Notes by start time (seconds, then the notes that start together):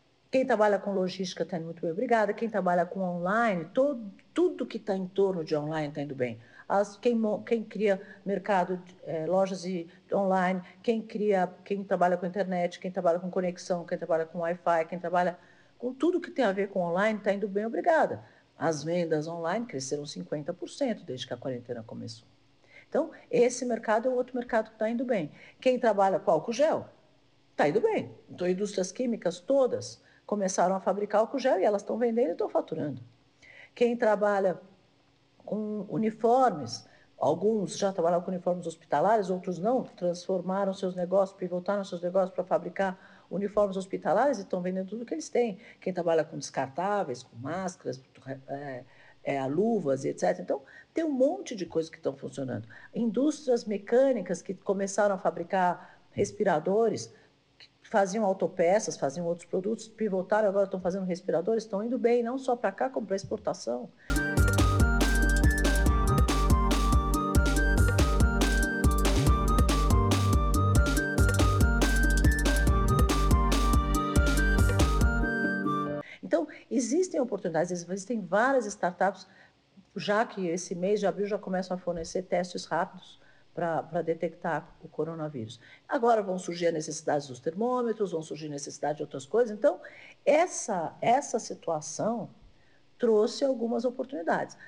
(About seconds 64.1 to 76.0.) Already playing: D3 G3 A#3 D4 G4 A#4 D5
64.16 D3 G6, closed hi-hat
64.37 G2 G3 F6, kick, closed hi-hat, open hi-hat
64.43 closed hi-hat
64.48 cross-stick, closed hi-hat
64.53 closed hi-hat
64.58 G2 D3 D#6, kick, snare, clap, closed hi-hat
64.80 G1 A#3 F6, kick, closed hi-hat
65.01 D3 G6, snare, clap, closed hi-hat
65.08 closed hi-hat
65.15 closed hi-hat
65.22 D4, closed hi-hat
65.29 closed hi-hat
65.36 closed hi-hat
65.44 G1 D3 A6, kick, closed hi-hat
65.51 closed hi-hat
65.58 closed hi-hat
65.65 D5 G6, snare, clap, closed hi-hat
65.76 A1, closed hi-hat
65.86 G1 D2 A#2 D3 G3 D6, kick, closed hi-hat
66.07 D3 G3 D#6, closed hi-hat
66.18 G1, kick, cross-stick, closed hi-hat
66.29 D3 D6, snare, clap, closed hi-hat
66.50 G1 A#3 C6, kick, closed hi-hat
66.71 D3 D6, snare, clap, closed hi-hat
66.92 G1 D4, kick, closed hi-hat
67.14 D3 D#6, closed hi-hat
67.35 G1 D5 F6, kick, closed hi-hat
67.46 snare
67.56 D3 G6, closed hi-hat
67.78 G2 G3 F6, kick, open hi-hat
67.88 cross-stick
67.99 G1 D3 D#6, kick, snare, clap, closed hi-hat
68.20 G1 A#3 F6, kick, closed hi-hat
68.41 D3 G6, snare, clap, closed hi-hat
68.47 closed hi-hat
68.52 closed hi-hat
68.57 closed hi-hat
68.63 D4, closed hi-hat
68.84 G1 D3 D6, kick, closed hi-hat
68.91 closed hi-hat
68.98 closed hi-hat
69.05 D5, snare, clap, closed hi-hat
69.16 D3, snare
69.27 G1 D2 A#2 D3 G3 D6, kick, closed hi-hat
69.48 G3 D#6, closed hi-hat
69.58 G1, kick, cross-stick, closed hi-hat
69.69 D3 D6, snare, clap, closed hi-hat
69.90 G2 A#3 C6, kick, closed hi-hat
70.12 D3 D6, snare, clap, closed hi-hat
70.33 G1 D4, kick, closed hi-hat
70.54 G2 D3 D#6, closed hi-hat
70.75 G1 D5 F6, kick, closed hi-hat
70.86 snare
70.97 D3 G6, closed hi-hat
71.18 G2 G3 F6, kick, closed hi-hat, open hi-hat
71.23 closed hi-hat
71.29 cross-stick, closed hi-hat
71.34 closed hi-hat
71.39 G2 D3 D#6, kick, snare, clap, closed hi-hat
71.61 G1 A#3 F6, kick, closed hi-hat
71.82 D3 G6, snare, clap, closed hi-hat
71.89 closed hi-hat
71.96 closed hi-hat
72.03 D4, closed hi-hat
72.10 closed hi-hat
72.17 closed hi-hat
72.24 G1 D3 A6, kick, closed hi-hat
72.32 closed hi-hat
72.39 closed hi-hat
72.46 D5 G6, snare, clap, closed hi-hat
72.56 A1, closed hi-hat
72.67 G1 D2 A#2 D3 G3 G4 A#4 D5 D6, kick, closed hi-hat
72.88 D3 G3 D#6, closed hi-hat
72.99 G1, kick, cross-stick, closed hi-hat
73.10 D3 D6, snare, clap, closed hi-hat
73.31 G1 A#3 C6, kick, closed hi-hat
73.52 D3 D6, snare, clap, closed hi-hat
73.73 G1 D4, kick, closed hi-hat
73.95 D3 D#6, closed hi-hat
74.16 G1 D5 F6, kick, closed hi-hat
74.27 snare
74.37 D3 G6, closed hi-hat
74.58 G2 G3 F6, kick, open hi-hat
74.69 cross-stick
74.80 G1 D3 D#6, kick, snare, clap, closed hi-hat
75.01 G1 A#3 F6, kick, closed hi-hat
75.22 D3 G6
75.44 D4
75.65 D3 D6
75.86 D5